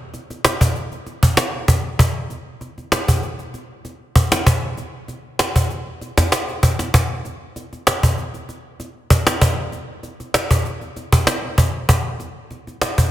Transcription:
0.14 cajon slap
0.30 cajon slap
0.45 cajon slap
0.61 cajon bass
0.76 cajon slap
0.92 cajon slap
1.06 cajon slap
1.23 cajon bass
1.37 cajon slap
1.68 cajon bass
1.99 cajon bass
2.30 cajon slap
2.61 cajon slap
2.78 cajon slap
2.92 cajon slap
3.08 cajon bass
3.23 cajon slap
3.39 cajon slap
3.54 cajon slap
3.85 cajon slap
4.16 cajon bass
4.32 cajon slap
4.47 cajon bass
4.77 cajon slap
5.08 cajon slap
5.39 cajon slap
5.56 cajon bass
5.70 cajon slap
6.01 cajon slap
6.18 cajon bass, cajon slap
6.32 cajon slap
6.48 cajon slap
6.63 cajon bass
6.79 cajon slap
6.94 cajon bass
7.25 cajon slap
7.56 cajon slap
7.73 cajon slap
7.87 cajon slap
8.03 cajon bass
8.18 cajon slap
8.34 cajon slap
8.49 cajon slap
8.80 cajon slap
9.10 cajon bass
9.27 cajon slap
9.41 cajon bass
9.72 cajon slap
10.03 cajon slap
10.20 cajon slap
10.34 cajon slap
10.51 cajon bass
10.65 cajon slap
10.81 cajon slap
10.96 cajon slap
11.12 cajon bass
11.27 cajon slap
11.58 cajon bass
11.89 cajon bass
12.20 cajon slap
12.51 cajon slap
12.67 cajon slap
12.82 cajon slap
12.98 cajon bass

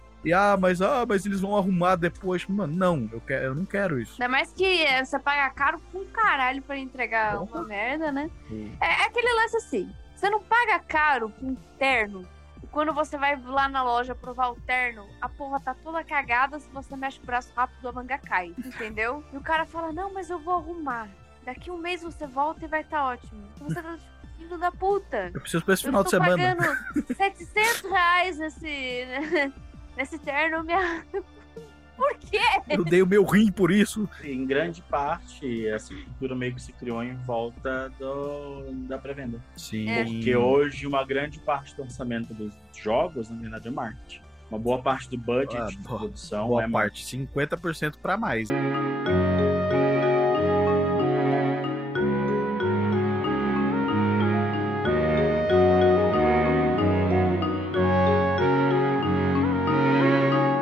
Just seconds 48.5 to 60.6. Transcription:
Already playing: C#3 F#3 A#3 F4 G#4
48.74 D#4
49.06 F#2 F#4 G#4 D#5
49.39 G#4
49.70 C#3 F#4 G#4
49.96 F4 G#5
50.03 F#4
50.35 F#2 D#4 G#4
50.67 C#4
50.99 C#3 D#4 F#4
51.32 F5
51.64 D#4
51.95 C#2 F#3 G#3 F#4 B4
52.28 G#4
52.60 G#2 F#4 A#4
52.92 F#4 G#4
53.24 C#2 D#4 G#4
53.56 C#4
53.74 A#4
53.87 G#2 D#4
54.20 F4 G#4
54.33 F5
54.53 D#4
54.84 D#2 D#3 F#3 B3 F#4 D#5
55.17 G#4
55.48 F#2 F#4
55.81 F#4
55.97 G#4
56.03 A#5
56.12 D#2 D#4 F#4
56.45 C#4 F#4
56.77 F#2 D#4 G#4
57.10 F#4 F5
57.42 D#4
57.74 F#2 C#3 A#3 F#4 C#5
57.84 G#5
58.07 G#4
58.38 C#3 F#4 A#4
58.71 F#4 G#4
59.03 F#2 D#4 G#4
59.16 F#4
59.35 C#4
59.44 B4
59.52 A#4
59.67 C#3 D#4
60.00 F4 C#5
60.32 D#4 G#5

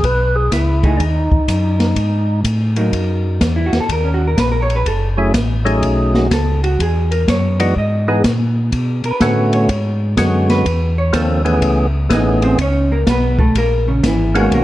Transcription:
0.03 B1 B4, kick, ride
0.36 G#4
0.51 C#2 E4, kick, snare, hi-hat pedal, ride
0.83 A3 D#4 G#4, kick, ride
0.97 D#2 D4 D#4, kick, ride
1.31 D#2, kick
1.48 F#2, kick, hi-hat pedal, ride
1.80 snare, ride
1.96 G#2, kick, ride
2.44 A2, kick, hi-hat pedal, ride
2.76 F#3 A#3 D#4, ride
2.93 F#2, kick, ride
3.41 E2, kick, snare, hi-hat pedal, ride
3.56 E4
3.66 F#4
3.72 E2, snare, ride
3.80 A4
3.89 D#2 A#4, kick, ride
4.04 C#4
4.14 F#4
4.27 A#4
4.37 A#1 B4, kick, snare, hi-hat pedal, ride
4.52 A#4
4.62 C#5
4.70 ride
4.76 B4
4.86 F#1 A4, kick, ride
5.17 F#3 A3 C#4 E4 G#4
5.34 A1, kick, snare, hi-hat pedal, ride
5.65 F#3 A3 C#4 D#4 G#4, ride
5.82 B1, kick, ride
6.14 F#4, snare
6.31 C#2 A4, kick, snare, hi-hat pedal, ride
6.64 F#4, ride
6.79 E2 G#4, kick, ride
7.11 A#4, ride
7.27 F#2 C#5, kick, snare, hi-hat pedal, ride
7.60 E3 G#3 B3 D#4 F#4 D5, ride
7.76 G#2 D#5, kick
8.08 E3 G#3 B3 D#4 G#4
8.24 A#2, kick, snare, hi-hat pedal, ride
8.72 B2, kick, ride
9.04 B2 B4, ride
9.20 A2 D3 A3 B3 C#4 F#4, kick, snare, hi-hat pedal, ride
9.53 C#5, ride
9.69 G#2, kick, ride
10.17 F#2 D3 G#3 B3 C#4 F#4, kick, snare, hi-hat pedal, ride
10.49 B4, snare, ride
10.65 E2, kick, ride
10.98 C#5
11.13 D#2 F3 A#3 C4 D4 A4, kick, snare, hi-hat pedal, ride
11.45 E3 A3 B3 C#4 G#4, ride
11.62 C#2, kick, ride
12.09 A1 E3 A3 B3 C#4 G#4 D#5, kick, snare, hi-hat pedal, ride
12.14 D#4
12.42 C4 C5, ride
12.58 C#2 C#4 C#5, kick, ride
12.92 A#3 A#4
13.06 B1 B3 B4, kick, snare, hi-hat pedal, ride
13.39 A3 A4, kick
13.55 A#1 A#3 A#4, kick, ride
13.88 C#3 C#4
14.03 G#1 E3 E4, kick, snare, hi-hat pedal, ride
14.35 D#3 G#3 A#3 B3 C#4 F#4 G#4, ride
14.52 B1 A#3 A#4, kick, ride

